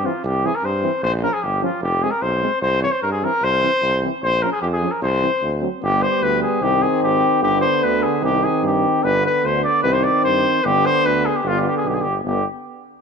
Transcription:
0.03 E3 C4 F4
0.24 C2 G4
0.43 E3 C4 G#4
0.55 A#4
0.63 G2 C5
0.83 E3 C4
1.03 A#1 C5
1.22 F3 C#4 A#4
1.33 G#4
1.43 G1 G4
1.62 F3 C#4 F4
1.81 F1 G4
2.02 G#3 C4 G#4
2.11 A#4
2.22 B1 C5
2.41 G#3 C4
2.62 C2 C5
2.82 E3 C4 C#5
2.92 C5
3.02 G2 A#4
3.12 G#4
3.22 E3 C4 A#4
3.42 C2 C5
3.61 E3 C4
3.82 C2
4.03 E3 C4
4.22 A#1 C5
4.42 F3 C#4 A#4
4.52 G#4
4.62 F2 G4
4.73 G#4
4.81 F3 C#4
4.92 A#4
5.02 C2 C5
5.21 E3 C4
5.43 D2
5.60 F#3 C4
5.81 G1 G3 B3 G4
6.03 C5
6.22 D2 B4
6.43 G#4
6.61 C2 D#3 C4 G4
6.82 G#4
7.02 G#1 G4
7.41 G1 D3 B3 G4
7.61 C5
7.82 D2 B4
8.03 G#4
8.21 C2 D#3 C4 G4
8.44 G#4
8.62 G2 G4
9.03 G1 D3 B3 B4
9.26 B4
9.44 D2 C5
9.64 D5
9.83 C2 D#3 C4 B4
9.93 C5
10.04 D5
10.24 G2 C5
10.63 G1 D3 B3 G4
10.86 C5
11.03 D2 B4
11.26 G#4
11.36 G4
11.43 G1 D3 B3
11.48 F4
11.58 F4 G4
11.67 G4
11.77 G#4
11.84 B1
11.88 G4
11.94 G#4
12.01 G1 G4
12.25 G1 D3 B3 G4

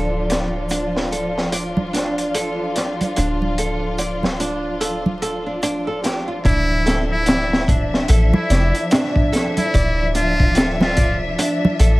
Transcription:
Already playing: D1 F3 D4 F4 A4
0.30 D5, snare, closed hi-hat
0.69 D4, closed hi-hat, shaker
0.96 snare
1.12 A4, closed hi-hat
1.38 snare
1.52 D5, closed hi-hat
1.77 low conga
1.93 D4, snare, closed hi-hat
2.18 closed hi-hat
2.35 A4, closed hi-hat, shaker
2.76 D5, snare, closed hi-hat
3.01 closed hi-hat, low conga
3.16 D1 D4, closed hi-hat
3.42 low conga
3.58 A4, closed hi-hat
3.98 D5, closed hi-hat, shaker
4.23 snare, low conga
4.40 D4, closed hi-hat
4.80 A4, closed hi-hat
5.06 low conga
5.22 A4, closed hi-hat
5.46 D4
5.63 D4, closed hi-hat, shaker
5.87 A4
6.04 G4, snare, closed hi-hat
6.28 F4
6.45 D1 F3 D4 E4 E5, kick, closed hi-hat
6.86 A4, snare, closed hi-hat
7.12 E4
7.26 D5, snare, closed hi-hat, shaker
7.53 snare
7.68 D4, kick, closed hi-hat
7.94 snare
8.08 A1 A4, closed hi-hat
8.34 E4, low conga
8.50 F1 D5, snare, closed hi-hat
8.75 closed hi-hat
8.91 D4, snare, closed hi-hat, shaker
9.16 kick
9.32 A4, snare, closed hi-hat
9.57 E4, closed hi-hat, low conga
9.74 D1 D5, kick, closed hi-hat
10.15 D4 F4, closed hi-hat
10.40 kick
10.55 A4, snare, closed hi-hat, shaker
10.81 F4, snare, low conga
10.97 D5, kick, closed hi-hat
11.38 D4, closed hi-hat
11.65 low conga
11.79 A1 A4, closed hi-hat

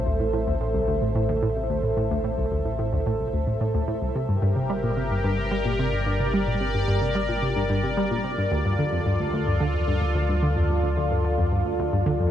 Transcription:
Already playing: A1 A4 C5 E5
0.06 D2
0.20 A2
0.33 A2
0.47 D2
0.61 A2
0.74 C2
0.88 D2
1.02 A2
1.15 A2
1.29 D2
1.43 A2
1.56 C2
1.70 D2
1.83 A2
1.97 A2
2.11 D2
2.24 A2
2.38 C2
2.52 D2
2.65 A2
2.79 A2
2.93 D2
3.06 A2
3.20 C2
3.33 D2
3.47 A2
3.61 A2
3.74 D2
3.88 A2
4.02 C2
4.15 G1 C3 G4
4.27 G2 A#4
4.42 G2
4.56 C3
4.70 G3
4.84 A#2
4.97 C3
5.11 G2
5.24 G2
5.32 D5
5.38 C3
5.51 G3
5.65 A#2
5.79 C3
5.92 G2
6.06 G2
6.20 C3
6.34 G3
6.47 A#2
6.61 C3
6.74 G2
6.88 G2
7.01 C3
7.15 G3
7.29 A#2
7.42 C3
7.56 G2
7.70 G2
7.83 C3
7.97 G3
8.11 A#2
8.24 C3
8.38 G2
8.51 D2 F4
8.65 G2
8.71 A4
8.79 D3
8.92 F2
9.06 G2
9.20 D2
9.33 D2
9.47 G2
9.60 D3
9.74 F2
9.88 G2
10.01 D2
10.15 D2
10.29 G2
10.43 D3
10.56 F2
10.70 G2
10.83 D2
10.97 D2
11.11 G2
11.24 D3
11.38 F2
11.52 G2
11.65 D2
11.79 D2
11.93 G2
12.06 D3
12.20 F2

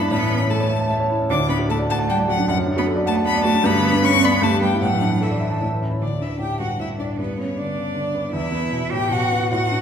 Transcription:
Already playing: G2 D3 E4 B4 D5 E5 B5
0.00 D4
0.10 A2 B3 B5
0.21 E3
0.30 C#4
0.41 E4
0.50 A3 A4 A5
0.60 C#5
0.69 E5
0.80 A5
0.90 E5
1.00 C#5
1.10 E4
1.19 C#4
1.29 D2 D4 D6
1.39 A2
1.49 B3 D4 B5
1.59 F#4
1.69 A3 A4 A5
1.79 D5
1.89 A3 F#5 A5
1.99 A5
2.09 G3 F#5 G5
2.19 D5
2.28 F#3 F#4 F#5
2.38 D4
2.48 F#2 F#3 F#5
2.57 F#3
2.67 D4
2.77 B3 F#4 B5
2.86 A4
2.96 D5
3.06 A3 F#5 A5
3.16 A5
3.26 B3 F#5 B5
3.35 D5
3.44 A3 F#4 A5
3.54 D4
3.64 G2 B3 B5
3.74 D3
3.83 B3
3.93 D4
4.03 C#4 B4 C#6
4.13 D4
4.22 B3 D5 B5
4.32 B5
4.42 G2 A3 A5
4.52 G3
4.61 G3 B3 G5
4.72 E4
4.82 A2 F#3 F#5
4.92 E3
5.01 D4
5.11 E4
5.21 E3 A4 E5
5.31 D5
5.40 E5
5.50 A5
5.60 A2
5.71 E3
5.81 C#4
5.90 E4
6.00 D2 D4 D5
6.20 D4 E4 E5
6.39 A2 G4 G5
6.60 G2 F#4 F#5
6.79 A2 E4 E5
6.98 D4 D5
7.18 G2 B3 B4
7.38 B3 C#4 C#5
7.58 D3 D4 D5
7.77 C#3
7.95 D3
8.14 B3
8.33 E2 E4 E5
8.52 B3
8.72 B2
8.91 A2 G4 G5
9.11 B2 F#4 F#5
9.31 B3
9.51 A2 F#4 F#5
9.71 D4

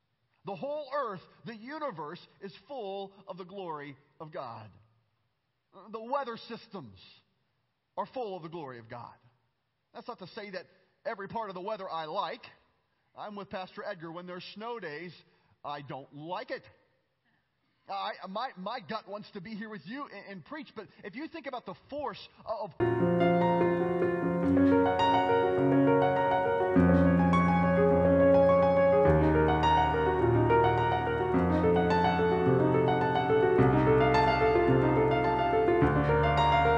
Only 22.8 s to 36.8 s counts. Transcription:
Already playing: A#2 F#4 F5 A#5
22.80 F4
23.00 F3
23.20 F3 F5
23.41 A#5
23.61 F4
23.80 F#4
24.02 F4
24.23 F3
24.43 F#2
24.57 C#4
24.72 A#4
24.86 F#5
24.99 A#5
25.14 F#5
25.29 A#4
25.43 F#4
25.58 C#3
25.72 C#4
25.87 A#4
26.02 F#5
26.16 A#5
26.31 F#5
26.45 A#4
26.60 F#4
26.76 F2
26.89 C#4
27.05 C#5
27.19 G#5
27.33 C#6
27.48 G#5
27.63 C#5
27.77 G#4
27.91 F2
28.05 C#4
28.20 C#5
28.34 G#5
28.49 C#6
28.62 G#5
28.77 C#5
28.92 G#4
29.05 D#2
29.21 D#4
29.35 A#4
29.48 F#5
29.63 A#5
29.77 F#5
29.94 A#4
30.06 F#4
30.21 A#2
30.35 D#4
30.50 A#4
30.64 F#5
30.78 A#5
30.92 F#5
31.07 A#4
31.20 F#4
31.34 F2
31.50 D#4
31.63 A4
31.76 F#5
31.90 A5
32.04 F#5
32.19 A4
32.31 F#4
32.46 C3
32.60 D#4
32.74 A4
32.88 F#5
33.01 A5
33.15 F#5
33.30 A4
33.43 F#4
33.58 C2
33.73 D#4
33.87 A4
34.00 F5
34.14 A5
34.28 F5
34.41 A4
34.55 F4
34.68 C3
34.82 D#4
34.96 A4
35.11 F5
35.24 A5
35.39 F5
35.53 A4
35.68 F4
35.82 D2
35.96 D4
36.09 A#4
36.23 F5
36.37 A#5
36.52 F5
36.65 A#4

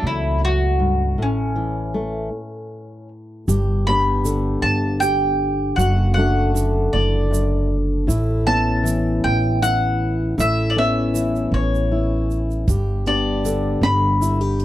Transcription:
Already playing: F#3 A3
0.02 C#2 E2
0.07 E4
0.41 F#2 F#4
0.79 G2
1.17 A1 A2
1.22 C#4
1.56 E3
1.94 A3
3.48 G1 G2 G4, shaker
3.87 B3 D4 G4 B5
4.25 D3, shaker
4.62 G1 A5
5.00 G4 G5, shaker
5.76 F#1 F#2 F#4 F#5, shaker
6.14 A3 F#5
6.19 D4 F#4
6.54 D3, shaker
6.93 F#1 E2 D5
7.31 F#2, shaker
8.07 A1 A2 E4, shaker
8.47 B3 C#4 E4 A5
8.83 E3, shaker
9.24 A1 G5
9.62 E4 F#5, shaker
10.38 A1 A2 E4 E5, shaker
10.70 D5
10.76 B3 C#4 E4 E5
11.14 E3, shaker
11.36 shaker
11.52 A1 C#5
11.75 shaker
11.92 E4
12.31 shaker
12.51 shaker
12.68 G1 G2 G4, kick, closed hi-hat, shaker
13.06 B3 D4 G4 D5, closed hi-hat
13.45 D3, closed hi-hat, shaker
13.81 G1 B5, snare, closed hi-hat
14.21 E4, closed hi-hat, shaker
14.41 G4
14.60 closed hi-hat

